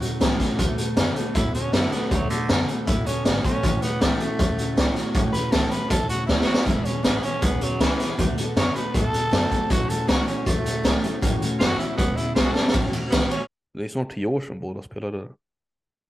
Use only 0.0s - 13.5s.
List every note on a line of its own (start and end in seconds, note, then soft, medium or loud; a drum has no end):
0.01 0.19 A2 medium
0.01 0.19 F#3 medium
0.01 0.20 F#3 medium
0.01 0.20 A3 medium
0.01 0.20 C#4 medium
0.01 0.21 F#4 medium
0.01 closed hi-hat medium
0.20 0.37 C#2 medium
0.20 0.38 A2 medium
0.20 0.40 A2 medium
0.20 0.40 E3 medium
0.20 0.38 E3 medium
0.20 0.40 F#3 medium
0.20 0.40 A3 medium
0.20 0.40 C#4 loud
0.20 0.39 F#4 medium
0.20 snare loud
0.20 closed hi-hat medium
0.39 0.56 A2 medium
0.39 0.57 E3 medium
0.39 0.60 A3 medium
0.39 0.60 C#4 medium
0.39 0.59 F#4 medium
0.39 kick medium
0.39 snare soft
0.39 closed hi-hat medium
0.43 0.59 F#3 soft
0.58 0.75 D2 loud
0.58 0.76 D3 medium
0.58 0.78 D3 medium
0.58 0.78 F#3 medium
0.58 0.76 A3 loud
0.58 0.79 B3 loud
0.58 0.79 F#4 loud
0.58 0.77 A4 loud
0.58 kick loud
0.58 closed hi-hat medium
0.77 0.95 D3 medium
0.77 0.95 A3 medium
0.77 0.98 F#4 medium
0.77 0.97 A4 medium
0.77 closed hi-hat medium
0.81 0.98 B3 medium
0.97 1.13 F#2 loud
0.97 1.14 D3 medium
0.97 1.16 D3 medium
0.97 1.17 F#3 medium
0.97 1.14 B3 medium
0.97 1.17 B3 medium
0.97 1.16 F#4 loud
0.97 1.14 A4 loud
0.97 snare loud
0.97 closed hi-hat medium
1.15 1.33 D3 medium
1.15 1.33 A3 medium
1.15 1.34 B3 medium
1.15 1.36 F#4 medium
1.15 1.35 A4 medium
1.15 closed hi-hat medium
1.34 1.51 A2 loud
1.34 1.52 D3 medium
1.34 1.54 F#3 medium
1.34 1.52 B3 medium
1.34 1.54 B3 medium
1.34 1.54 E4 loud
1.34 1.55 F#4 medium
1.34 1.53 A4 medium
1.34 kick loud
1.34 closed hi-hat medium
1.53 1.71 D3 medium
1.53 1.71 B3 medium
1.53 1.74 C#4 medium
1.53 1.74 F#4 medium
1.53 1.73 A4 medium
1.53 muted upright bass stroke medium
1.53 closed hi-hat medium
1.57 1.73 B3 soft
1.73 1.89 F#2 medium
1.73 1.90 D3 medium
1.73 1.92 D3 medium
1.73 1.92 F#3 medium
1.73 1.90 A3 medium
1.73 1.93 B3 loud
1.73 1.93 E4 loud
1.73 1.93 F#4 loud
1.73 1.92 A4 medium
1.73 snare loud
1.73 closed hi-hat medium
1.91 2.09 D3 medium
1.91 2.10 A3 medium
1.91 2.13 B3 medium
1.91 2.12 F#4 medium
1.91 2.12 A4 medium
1.91 snare soft
1.91 closed hi-hat medium
1.96 2.11 B3 soft
2.11 2.27 D2 loud
2.11 2.30 D3 medium
2.11 2.28 D3 medium
2.11 2.29 F#3 medium
2.11 2.30 F#3 medium
2.11 2.28 A3 loud
2.11 2.31 B3 medium
2.11 2.31 F#4 medium
2.11 2.29 A4 loud
2.11 kick loud
2.11 closed hi-hat medium
2.30 2.67 D3 medium
2.30 2.47 D3 medium
2.30 2.47 A3 medium
2.30 2.49 B3 soft
2.30 2.50 F#4 soft
2.30 2.49 A4 medium
2.30 closed hi-hat medium
2.49 2.65 F#2 loud
2.49 2.68 D3 medium
2.49 2.69 F#3 medium
2.49 2.69 B3 medium
2.49 2.69 F#4 medium
2.49 2.67 A4 medium
2.49 snare loud
2.49 closed hi-hat medium
2.68 2.85 D3 medium
2.68 2.86 A3 medium
2.68 2.88 B3 soft
2.68 2.88 F#4 soft
2.68 2.87 A4 medium
2.68 closed hi-hat medium
2.87 3.03 A2 loud
2.87 3.04 D3 medium
2.87 3.06 F#3 medium
2.87 3.05 B3 medium
2.87 3.07 B3 medium
2.87 3.08 E4 loud
2.87 3.07 F#4 medium
2.87 3.05 A4 medium
2.87 kick loud
2.87 closed hi-hat medium
3.06 3.24 D3 medium
3.06 3.24 B3 medium
3.06 3.25 B3 soft
3.06 3.27 C#4 medium
3.06 3.26 F#4 medium
3.06 3.25 A4 medium
3.06 muted upright bass stroke medium
3.06 closed hi-hat medium
3.25 3.41 G#1 medium
3.25 3.44 D3 medium
3.25 3.42 D3 medium
3.25 3.45 F#3 medium
3.25 3.43 A3 medium
3.25 3.43 B3 medium
3.25 3.44 B3 medium
3.25 3.45 F#4 medium
3.25 3.43 A4 medium
3.25 snare loud
3.25 closed hi-hat medium
3.44 3.61 D3 medium
3.44 3.62 A3 medium
3.44 3.64 B3 soft
3.44 3.83 C#4 loud
3.44 3.64 F#4 medium
3.44 3.63 A4 medium
3.44 muted upright bass stroke medium
3.44 kick medium
3.44 closed hi-hat medium
3.63 3.79 A1 loud
3.63 3.82 A2 medium
3.63 3.81 A2 medium
3.63 3.82 E3 medium
3.63 3.81 E3 loud
3.63 3.82 F#3 medium
3.63 3.82 A3 medium
3.63 3.81 C#4 loud
3.63 3.80 F#4 medium
3.63 kick loud
3.63 closed hi-hat medium
3.81 4.00 A2 medium
3.81 4.00 E3 medium
3.81 4.01 F#3 soft
3.81 4.02 A3 soft
3.81 4.03 B3 loud
3.81 4.01 C#4 soft
3.81 4.01 F#4 medium
3.81 closed hi-hat medium
4.01 4.17 C#2 loud
4.01 4.20 A2 medium
4.01 4.18 A2 medium
4.01 4.20 E3 medium
4.01 4.19 F#3 medium
4.01 4.21 F#3 medium
4.01 5.12 A3 medium
4.01 4.21 A3 medium
4.01 4.20 C#4 medium
4.01 4.19 F#4 medium
4.01 snare loud
4.01 closed hi-hat loud
4.20 4.38 A2 medium
4.20 4.38 E3 medium
4.20 4.38 F#3 soft
4.20 4.39 A3 soft
4.20 4.40 C#4 medium
4.20 4.39 F#4 medium
4.20 muted upright bass stroke medium
4.20 closed hi-hat medium
4.39 4.55 E2 loud
4.39 4.57 A2 medium
4.39 4.58 F#3 medium
4.39 4.57 F#3 medium
4.39 4.59 A3 medium
4.39 4.58 C#4 medium
4.39 4.56 F#4 medium
4.39 kick loud
4.39 closed hi-hat loud
4.58 4.75 A2 medium
4.58 4.76 F#3 medium
4.58 4.76 F#3 soft
4.58 4.77 A3 medium
4.58 4.77 C#4 medium
4.58 4.77 F#4 medium
4.58 muted upright bass stroke medium
4.58 closed hi-hat medium
4.77 4.93 C#2 medium
4.77 4.96 A2 medium
4.77 4.94 A2 medium
4.77 4.96 E3 medium
4.77 4.94 E3 medium
4.77 4.96 F#3 loud
4.77 4.96 A3 loud
4.77 4.95 C#4 loud
4.77 4.94 F#4 loud
4.77 snare loud
4.77 closed hi-hat medium
4.95 5.13 A2 medium
4.95 5.13 E3 medium
4.95 5.14 F#3 medium
4.95 5.15 A3 medium
4.95 5.15 C#4 medium
4.95 5.14 F#4 medium
4.95 snare soft
4.95 closed hi-hat medium
5.14 5.31 A1 medium
5.14 5.34 A2 loud
5.14 5.32 A2 medium
5.14 5.34 E3 medium
5.14 5.32 E3 loud
5.14 5.34 F#3 loud
5.14 5.34 A3 loud
5.14 5.34 C#4 loud
5.14 5.33 F#4 loud
5.14 kick loud
5.14 closed hi-hat medium
5.33 5.51 A2 medium
5.33 5.51 E3 medium
5.33 5.53 A3 soft
5.33 5.53 C#4 medium
5.33 5.53 F#4 medium
5.33 5.53 B4 loud
5.33 muted upright bass stroke medium
5.33 closed hi-hat medium
5.37 5.52 F#3 soft
5.51 5.69 C#2 loud
5.51 5.72 A2 medium
5.51 5.70 A2 medium
5.51 5.72 E3 medium
5.51 5.70 F#3 medium
5.51 5.72 F#3 medium
5.51 5.72 A3 medium
5.51 5.72 C#4 medium
5.51 5.71 F#4 medium
5.51 5.72 A4 medium
5.51 snare loud
5.51 closed hi-hat medium
5.70 5.89 A2 medium
5.70 5.89 E3 medium
5.70 5.92 C#4 medium
5.70 5.91 F#4 medium
5.70 5.91 B4 loud
5.70 closed hi-hat medium
5.75 5.90 F#3 soft
5.75 5.91 A3 soft
5.90 6.06 E2 loud
5.90 6.08 A2 medium
5.90 6.10 F#3 medium
5.90 6.08 F#3 medium
5.90 6.10 A3 medium
5.90 6.09 C#4 medium
5.90 6.09 A4 loud
5.90 kick loud
5.90 closed hi-hat medium
5.94 6.08 F#4 medium
6.09 6.27 A2 medium
6.09 6.27 F#3 medium
6.09 6.27 F#3 soft
6.09 6.28 A3 soft
6.09 6.28 C#4 soft
6.09 6.28 F#4 medium
6.09 6.26 F#4 medium
6.09 muted upright bass stroke medium
6.09 closed hi-hat medium
6.26 6.45 D2 medium
6.26 6.47 A2 medium
6.26 6.46 A2 medium
6.26 6.47 E3 medium
6.26 6.46 E3 loud
6.26 6.47 F#3 medium
6.26 6.47 A3 medium
6.26 6.46 C#4 medium
6.26 6.44 E4 medium
6.26 6.45 F#4 medium
6.26 snare medium
6.41 6.66 F#4 medium
6.41 snare medium
6.46 6.65 A2 medium
6.46 6.65 E3 medium
6.46 6.65 F#3 soft
6.46 6.66 A3 soft
6.46 6.65 C#4 medium
6.46 6.66 F#4 medium
6.46 muted upright bass stroke medium
6.54 snare loud
6.65 6.82 E1 loud
6.65 6.84 E2 loud
6.65 6.84 B2 loud
6.65 6.85 E3 medium
6.65 6.85 G#3 medium
6.65 6.85 B3 medium
6.65 6.84 C#4 medium
6.65 6.86 E4 medium
6.65 6.83 G#4 medium
6.65 kick loud
6.65 closed hi-hat medium
6.84 7.03 E2 medium
6.84 7.03 B2 medium
6.84 7.02 B3 soft
6.84 7.05 C#4 medium
6.84 7.03 C#4 soft
6.84 7.03 G#4 medium
6.84 muted upright bass stroke medium
6.84 closed hi-hat medium
7.03 7.20 G#1 medium
7.03 7.22 E2 medium
7.03 7.22 C#3 medium
7.03 7.23 E3 medium
7.03 7.23 G#3 medium
7.03 7.23 B3 medium
7.03 7.25 B3 medium
7.03 7.23 C#4 medium
7.03 7.21 G#4 medium
7.03 snare loud
7.03 closed hi-hat loud
7.23 7.41 E2 medium
7.23 7.41 B2 medium
7.23 7.41 B3 soft
7.23 7.44 C#4 medium
7.23 7.42 C#4 medium
7.23 7.42 G#4 medium
7.23 muted upright bass stroke medium
7.23 closed hi-hat medium
7.41 7.58 B1 loud
7.41 7.60 E2 medium
7.41 7.60 C#3 medium
7.41 7.61 G#3 medium
7.41 7.61 B3 medium
7.41 7.65 B3 medium
7.41 7.61 C#4 medium
7.41 7.60 G#4 medium
7.41 kick loud
7.41 closed hi-hat loud
7.61 7.79 E2 medium
7.61 7.79 C#3 medium
7.61 7.80 F#3 medium
7.61 7.81 B3 soft
7.61 7.81 C#4 soft
7.61 7.80 G#4 medium
7.61 muted upright bass stroke medium
7.61 closed hi-hat medium
7.79 7.96 C#2 medium
7.79 7.98 B2 medium
7.79 8.00 E3 medium
7.79 8.18 E3 loud
7.79 8.00 G#3 medium
7.79 8.00 B3 medium
7.79 8.00 C#4 medium
7.79 7.99 G#4 medium
7.79 snare loud
7.79 closed hi-hat medium
7.99 8.16 E2 medium
7.99 8.17 B2 medium
7.99 8.19 B3 soft
7.99 8.20 C#4 soft
7.99 8.19 G#4 medium
7.99 snare soft
7.99 closed hi-hat medium
8.19 8.35 D2 loud
8.19 8.36 D3 loud
8.19 8.38 D3 medium
8.19 8.38 F#3 medium
8.19 8.36 A3 loud
8.19 8.38 B3 medium
8.19 8.39 F#4 medium
8.19 8.36 A4 loud
8.19 kick loud
8.19 closed hi-hat medium
8.37 8.55 D3 medium
8.37 8.55 A3 medium
8.37 8.56 B3 soft
8.37 8.57 F#4 medium
8.37 8.57 A4 medium
8.37 muted upright bass stroke medium
8.37 closed hi-hat medium
8.56 8.72 F#2 loud
8.56 8.73 D3 medium
8.56 8.75 D3 medium
8.56 8.76 F#3 medium
8.56 8.74 B3 loud
8.56 8.76 B3 medium
8.56 8.74 F#4 medium
8.56 8.73 A4 medium
8.56 8.77 C#5 loud
8.56 snare loud
8.56 closed hi-hat medium
8.74 8.93 D3 medium
8.74 8.93 A3 medium
8.74 8.94 B3 soft
8.74 8.94 F#4 soft
8.74 8.94 A4 medium
8.74 8.94 B4 medium
8.74 muted upright bass stroke medium
8.74 closed hi-hat medium
8.94 9.10 A2 loud
8.94 9.12 D3 medium
8.94 9.13 F#3 medium
8.94 9.14 B3 medium
8.94 9.12 B3 medium
8.94 9.13 F#4 medium
8.94 9.73 A4 loud
8.94 9.12 A4 medium
8.94 kick loud
8.94 closed hi-hat medium
9.13 9.31 D3 medium
9.13 9.31 B3 medium
9.13 9.30 B3 soft
9.13 9.31 F#4 soft
9.13 9.31 A4 medium
9.13 muted upright bass stroke medium
9.13 closed hi-hat medium
9.31 9.48 F#2 loud
9.31 9.50 D3 medium
9.31 9.49 D3 medium
9.31 9.51 F#3 medium
9.31 9.50 A3 loud
9.31 9.51 B3 medium
9.31 9.51 F#4 medium
9.31 9.49 A4 loud
9.31 snare loud
9.31 closed hi-hat medium
9.50 9.68 D3 medium
9.50 9.69 A3 medium
9.50 9.71 B3 medium
9.50 9.71 F#4 medium
9.50 9.70 A4 medium
9.50 kick medium
9.50 closed hi-hat medium
9.70 9.86 A1 loud
9.70 9.89 A2 medium
9.70 9.88 A2 medium
9.70 9.89 E3 medium
9.70 9.88 E3 loud
9.70 9.89 F#3 medium
9.70 9.90 A3 medium
9.70 9.89 C#4 loud
9.70 9.91 F#4 medium
9.70 9.88 F#4 loud
9.70 kick loud
9.70 closed hi-hat medium
9.89 10.07 A2 medium
9.89 10.07 E3 medium
9.89 10.07 F#3 soft
9.89 10.07 A3 soft
9.89 10.08 C#4 soft
9.89 10.08 F#4 medium
9.89 10.10 A4 medium
9.89 muted upright bass stroke medium
9.89 closed hi-hat medium
10.07 10.24 C#2 loud
10.07 10.27 A2 medium
10.07 10.25 A2 medium
10.07 10.27 E3 medium
10.07 10.27 F#3 medium
10.07 10.26 F#3 medium
10.07 10.27 A3 medium
10.07 10.26 C#4 medium
10.07 10.26 F#4 medium
10.07 10.25 F#4 medium
10.07 snare loud
10.07 closed hi-hat medium
10.26 10.44 A2 medium
10.26 10.45 E3 medium
10.26 10.44 F#3 soft
10.26 10.46 A3 medium
10.26 10.48 C#4 medium
10.26 10.46 C#4 soft
10.26 10.45 F#4 medium
10.26 closed hi-hat medium
10.46 10.62 E2 medium
10.46 10.64 A2 medium
10.46 10.65 F#3 medium
10.46 10.64 F#3 medium
10.46 11.20 A3 loud
10.46 10.65 A3 medium
10.46 10.64 C#4 medium
10.46 10.63 F#4 medium
10.46 kick loud
10.46 closed hi-hat medium
10.65 10.82 A2 medium
10.65 10.83 F#3 medium
10.65 10.83 F#3 soft
10.65 10.83 A3 soft
10.65 10.84 C#4 medium
10.65 10.84 F#4 medium
10.65 muted upright bass stroke medium
10.65 closed hi-hat medium
10.83 11.00 C#2 medium
10.83 11.03 A2 medium
10.83 11.01 A2 medium
10.83 11.03 E3 medium
10.83 11.02 E3 medium
10.83 11.03 F#3 medium
10.83 11.03 A3 medium
10.83 11.02 C#4 loud
10.83 11.01 F#4 medium
10.83 snare loud
10.83 closed hi-hat medium
11.02 11.20 A2 medium
11.02 11.21 E3 medium
11.02 11.21 F#3 medium
11.02 11.22 A3 medium
11.02 11.22 C#4 medium
11.02 11.22 F#4 medium
11.02 closed hi-hat medium
11.21 11.38 A1 loud
11.21 11.41 A2 loud
11.21 11.39 A2 loud
11.21 11.41 E3 medium
11.21 11.39 E3 loud
11.21 11.41 F#3 medium
11.21 11.42 A3 loud
11.21 11.41 C#4 loud
11.21 11.39 F#4 loud
11.21 kick loud
11.21 closed hi-hat medium
11.41 11.59 A2 medium
11.41 11.59 E3 medium
11.41 11.60 F#3 soft
11.41 11.61 A3 medium
11.41 11.61 C#4 medium
11.41 11.60 F#4 medium
11.41 muted upright bass stroke medium
11.41 closed hi-hat medium
11.59 11.76 F#1 medium
11.59 11.79 A2 medium
11.59 11.78 A2 medium
11.59 11.80 E3 medium
11.59 11.78 F#3 medium
11.59 11.80 F#3 medium
11.59 11.80 A3 medium
11.59 11.79 C#4 medium
11.59 11.78 F#4 loud
11.59 11.78 F#4 medium
11.59 snare loud
11.59 closed hi-hat medium
11.78 11.96 A2 medium
11.78 11.97 E3 medium
11.78 11.99 A3 medium
11.78 11.99 C#4 soft
11.78 11.96 E4 medium
11.78 11.98 F#4 medium
11.78 muted upright bass stroke medium
11.78 closed hi-hat medium
11.83 11.97 F#3 soft
11.97 12.14 E1 medium
11.97 12.16 E2 medium
11.97 12.16 B2 medium
11.97 12.17 G#3 medium
11.97 12.18 B3 loud
11.97 12.18 B3 medium
11.97 12.18 C#4 medium
11.97 kick loud
11.97 closed hi-hat medium
12.01 12.17 G#4 medium
12.17 12.34 E2 medium
12.17 12.35 C#3 medium
12.17 12.37 C#4 medium
12.17 12.35 E4 medium
12.17 12.37 G#4 medium
12.17 closed hi-hat medium
12.22 12.36 B3 soft
12.35 12.52 B1 medium
12.35 12.53 E2 medium
12.35 12.54 B2 medium
12.35 12.55 E3 medium
12.35 12.56 G#3 medium
12.35 12.56 B3 medium
12.35 12.55 C#4 loud
12.35 12.53 F#4 medium
12.35 12.54 G#4 medium
12.35 snare loud
12.35 closed hi-hat medium
12.53 12.72 E2 medium
12.53 12.73 B2 medium
12.53 12.75 C#4 medium
12.53 12.74 G#4 medium
12.53 12.73 A4 medium
12.53 snare medium
12.59 12.75 B3 soft
12.68 snare medium
12.74 12.90 A1 loud
12.74 12.93 A2 medium
12.74 12.93 E3 medium
12.74 12.94 F#3 medium
12.74 12.94 A3 medium
12.74 12.92 C#4 loud
12.74 12.91 F#4 medium
12.74 kick loud
12.74 ride medium
12.93 13.12 F#3 medium
12.93 13.12 A3 medium
12.93 13.12 C#4 medium
12.93 13.12 F#4 medium
12.93 muted upright bass stroke medium
12.93 ride medium
13.10 13.28 C#2 loud
13.10 13.31 A2 medium
13.10 13.31 E3 medium
13.10 13.31 F#3 medium
13.10 13.32 A3 medium
13.10 13.32 B3 medium
13.10 13.31 C#4 medium
13.10 13.29 F#4 medium
13.10 snare loud
13.10 ride medium
13.30 13.47 F#3 soft
13.30 13.47 A3 soft
13.30 13.47 C#4 medium
13.30 13.47 C#4 soft
13.30 13.47 F#4 medium
13.30 ride medium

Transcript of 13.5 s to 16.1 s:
det är snart tio år sedan båda spelade där.